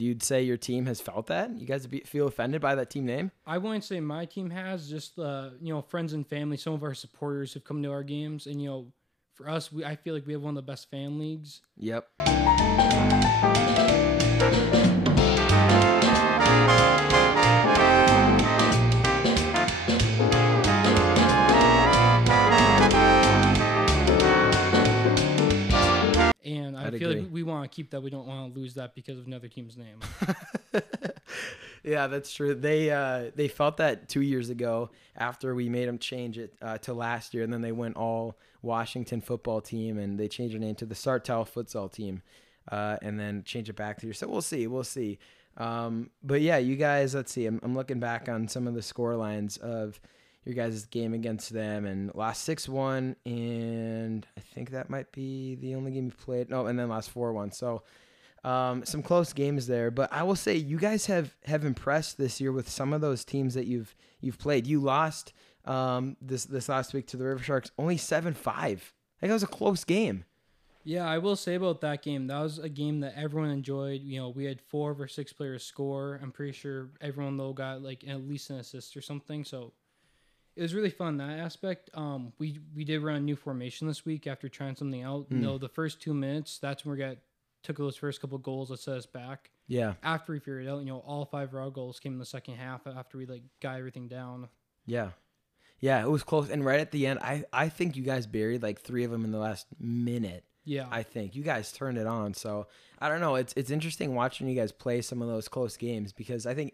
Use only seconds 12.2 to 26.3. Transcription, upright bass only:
12.26 C2
12.58 F1
12.90 G1
13.22 A1
13.55 G1
13.75 muted upright bass stroke
13.88 C2
14.19 A#1
14.52 A1
14.83 G1
15.17 C2
15.49 G2
15.81 F2
16.12 D#2
16.45 A#1
16.77 D2
17.10 C2
17.30 muted upright bass stroke
17.42 A#1
17.62 muted upright bass stroke
17.75 F1
18.07 G1
18.39 A1
18.71 A#1
19.03 C2
19.23 muted upright bass stroke
19.36 D#2
19.67 F2
20.00 A2
20.32 A#2
20.64 G2
20.96 F2
21.28 C2
21.61 B1
21.93 A#1
22.26 G#1
22.58 G1
22.90 F1
23.23 G1
23.55 A1
23.87 C#2
24.20 D2
24.31 C2
24.42 A1
24.52 F#2
24.84 A2
25.17 D3
25.49 G2
25.82 F2
26.13 D#2

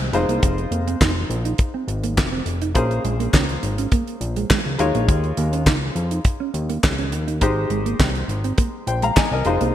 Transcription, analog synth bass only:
0.00 C2
0.13 F1
0.29 C2
0.43 F1
0.71 F1
1.01 F1
1.30 A#1
1.88 G#1
2.17 F1
2.46 F1
2.75 A#1
3.04 A#1
3.33 C#2
3.63 G#1
4.21 A#1
4.66 C#2
4.79 D#2
4.95 A#1
5.09 D#2
5.37 D#2
5.66 C#2
5.95 F2
6.54 D#2
6.84 C#2
7.12 D#2
7.42 G#1
7.70 G#1
8.00 C2
8.28 G#1
8.87 A#1
9.31 C2
9.46 F1
9.61 C2

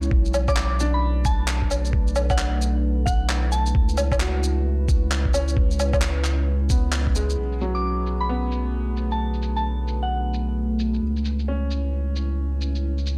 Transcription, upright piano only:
Already playing: C#4
0.80 D4
4.21 F#4
5.34 C#4
6.71 B3
7.16 G#3
7.62 F#3
8.29 B3
11.48 C#4

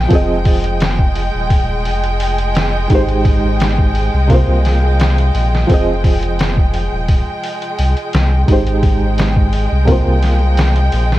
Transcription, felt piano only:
Already playing: C3 A#3 F4 C5
0.08 F3 C4
0.13 G#4 D#5
2.87 G#3 D#4
2.92 G4 C5
4.27 C3 A#3
4.32 F4 C5
5.67 F3 C4
5.71 G#4 D#5
8.46 G#3 D#4
8.50 G4 C5
9.85 C3 A#3
9.89 F4 C5

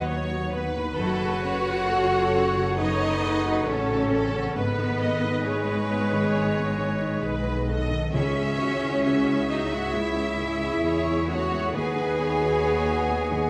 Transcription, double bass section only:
Already playing: D#2
0.99 F#1
3.67 A1
4.56 G#1
7.23 B1
8.14 C#2
10.84 E2
11.74 D#2

